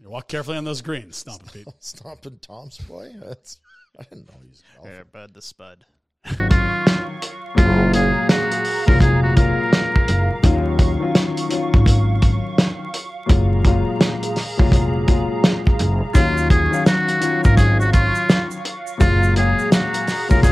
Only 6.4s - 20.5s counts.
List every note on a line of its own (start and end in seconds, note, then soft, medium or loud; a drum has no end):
6.40 6.66 G#1 medium
6.40 7.12 D#3 medium
6.40 7.13 F#3 medium
6.40 7.55 F#3 medium
6.40 7.13 C#4 medium
6.40 7.14 F4 loud
6.40 16.11 F5 medium
6.40 7.55 C#6 medium
6.50 7.05 F4 medium
6.50 kick medium
6.50 closed hi-hat medium
6.87 snare loud
6.87 closed hi-hat medium
7.22 closed hi-hat medium
7.55 8.10 F#1 loud
7.55 7.90 A#2 loud
7.55 7.90 F#3 medium
7.55 7.91 G#3 medium
7.55 7.91 F4 loud
7.55 7.90 F4 loud
7.55 10.41 G#4 medium
7.55 10.41 A#5 medium
7.55 kick loud
7.55 closed hi-hat medium
7.93 8.60 A#2 medium
7.93 8.61 F#3 medium
7.93 8.61 G#3 medium
7.93 8.26 G#4 medium
7.93 8.62 F5 loud
7.93 closed hi-hat medium
8.29 8.84 F#4 medium
8.29 snare loud
8.29 closed hi-hat loud
8.52 closed hi-hat medium
8.65 open hi-hat medium
8.86 9.51 F1 medium
8.86 9.33 A#2 medium
8.86 9.33 F#3 medium
8.86 9.33 G#3 medium
8.86 9.34 F4 loud
8.86 8.99 A#4 medium
8.86 kick loud
9.00 9.21 G#4 medium
9.00 kick loud
9.00 closed hi-hat medium
9.23 9.35 F#4 medium
9.34 10.36 A#2 medium
9.34 10.36 F#3 medium
9.34 10.37 G#3 medium
9.34 10.37 F4 loud
9.34 10.40 A#4 medium
9.34 kick medium
9.34 closed hi-hat medium
9.73 snare loud
9.73 closed hi-hat medium
9.96 kick medium
10.08 10.28 F#1 loud
10.08 closed hi-hat medium
10.43 10.95 D#2 loud
10.43 10.96 D#3 loud
10.43 10.96 F#3 medium
10.43 13.27 F#3 medium
10.43 10.96 C#4 medium
10.43 10.97 F4 loud
10.43 13.27 C#6 medium
10.43 kick loud
10.43 closed hi-hat medium
10.79 kick medium
10.79 closed hi-hat medium
11.00 11.47 D#3 loud
11.00 11.47 F#3 medium
11.00 11.48 C#4 medium
11.00 11.48 F4 loud
11.15 snare loud
11.15 closed hi-hat loud
11.37 closed hi-hat medium
11.49 12.84 D#3 medium
11.49 12.84 F#3 medium
11.49 12.85 C#4 medium
11.49 12.85 F4 loud
11.49 closed hi-hat medium
11.74 12.37 G#1 medium
11.74 kick loud
11.86 kick loud
11.86 closed hi-hat medium
12.22 kick medium
12.22 closed hi-hat medium
12.58 snare loud
12.58 closed hi-hat medium
12.94 closed hi-hat medium
13.26 13.81 F#1 loud
13.26 13.61 A#2 loud
13.26 13.62 F#3 medium
13.26 13.62 G#3 medium
13.26 13.63 F4 loud
13.26 16.12 G#4 medium
13.26 16.12 A#5 medium
13.26 kick loud
13.26 closed hi-hat medium
13.64 14.32 A#2 medium
13.64 14.32 F#3 medium
13.64 14.33 G#3 medium
13.64 14.33 F4 loud
13.64 kick loud
13.64 closed hi-hat medium
14.01 snare loud
14.01 closed hi-hat loud
14.23 closed hi-hat medium
14.36 snare soft
14.36 open hi-hat medium
14.57 15.23 F1 medium
14.57 15.04 A#2 medium
14.57 15.04 F#3 medium
14.57 15.05 G#3 medium
14.57 15.05 F4 loud
14.57 kick loud
14.72 kick loud
14.72 closed hi-hat loud
15.06 16.07 A#2 medium
15.06 16.08 F#3 medium
15.06 16.08 G#3 medium
15.06 16.09 F4 loud
15.06 kick medium
15.06 closed hi-hat medium
15.44 snare loud
15.44 closed hi-hat medium
15.67 kick medium
15.79 15.99 F#1 loud
15.79 closed hi-hat medium
16.14 16.67 D#2 loud
16.14 16.67 D#3 loud
16.14 16.67 F#3 medium
16.14 18.98 F#3 medium
16.14 16.68 C#4 medium
16.14 16.47 F4 loud
16.14 16.68 F4 loud
16.14 20.52 F5 medium
16.14 18.98 C#6 medium
16.14 kick loud
16.14 closed hi-hat medium
16.14 shaker medium
16.37 shaker medium
16.50 16.83 G#4 medium
16.50 kick loud
16.50 closed hi-hat medium
16.71 17.18 D#3 loud
16.71 17.18 F#3 medium
16.71 17.19 C#4 medium
16.71 17.19 F5 loud
16.71 shaker soft
16.86 17.41 F#4 medium
16.86 snare loud
16.86 closed hi-hat loud
16.86 shaker medium
17.08 closed hi-hat medium
17.08 shaker soft
17.20 18.55 D#3 medium
17.20 18.56 F#3 medium
17.20 18.56 C#4 medium
17.20 18.57 F4 loud
17.20 closed hi-hat medium
17.20 shaker medium
17.44 18.08 G#1 loud
17.44 17.57 A#4 medium
17.44 kick loud
17.44 shaker medium
17.57 17.77 G#4 medium
17.57 kick loud
17.57 closed hi-hat medium
17.57 shaker medium
17.80 17.92 F#4 medium
17.80 shaker soft
17.93 18.48 F4 medium
17.93 kick medium
17.93 closed hi-hat medium
17.93 shaker soft
18.15 shaker soft
18.29 snare loud
18.29 closed hi-hat medium
18.29 shaker medium
18.51 shaker medium
18.65 closed hi-hat medium
18.87 shaker medium
18.97 19.52 F#1 loud
18.97 19.33 A#2 loud
18.97 19.33 F#3 medium
18.97 19.34 G#3 medium
18.97 19.34 F4 loud
18.97 19.33 F4 loud
18.97 20.52 G#4 medium
18.97 20.52 A#5 medium
18.97 kick loud
18.97 closed hi-hat medium
18.97 shaker medium
19.23 shaker medium
19.36 20.03 A#2 loud
19.36 20.04 F#3 medium
19.36 20.04 G#3 medium
19.36 19.69 G#4 medium
19.36 20.04 F5 loud
19.36 closed hi-hat medium
19.59 shaker medium
19.72 20.27 F#4 medium
19.72 snare loud
19.72 closed hi-hat loud
19.72 shaker medium
19.94 closed hi-hat medium
19.94 shaker soft
20.07 snare soft
20.07 open hi-hat medium
20.07 shaker medium
20.28 20.52 F1 medium
20.28 20.52 A#2 medium
20.28 20.52 F#3 medium
20.28 20.52 G#3 medium
20.28 20.52 F4 loud
20.28 20.42 A#4 medium
20.28 kick loud
20.28 shaker medium
20.43 20.52 G#4 medium
20.43 kick loud
20.43 closed hi-hat medium
20.43 shaker medium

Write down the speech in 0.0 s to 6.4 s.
You walk carefully on those greens, Stomp a Pete. Stomping Tom's boy. That's I didn't know he's. Yeah, Bud the Spud.